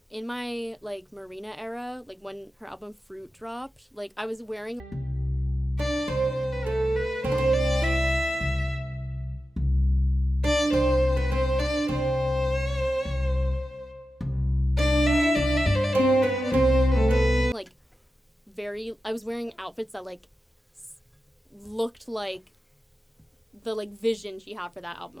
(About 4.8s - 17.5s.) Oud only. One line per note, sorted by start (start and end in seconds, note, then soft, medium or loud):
5.79 6.06 D4 medium
6.08 6.68 C4 medium
6.66 7.26 A3 medium
7.24 7.31 C4 medium
7.32 7.38 D4 medium
7.38 7.82 C4 medium
7.82 8.65 E4 medium
10.44 10.73 D4 medium
10.73 11.18 C4 medium
11.17 11.32 B3 medium
11.32 11.59 C4 medium
11.60 11.88 D4 medium
11.88 13.88 C4 medium
14.79 15.35 D4 medium
15.36 15.57 D4 medium
15.95 16.24 C4 medium
16.23 16.53 B3 medium
16.54 17.13 C4 medium
17.11 17.52 B3 medium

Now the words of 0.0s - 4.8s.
in my like Marina era, like when her album Fruit dropped, like I was wearing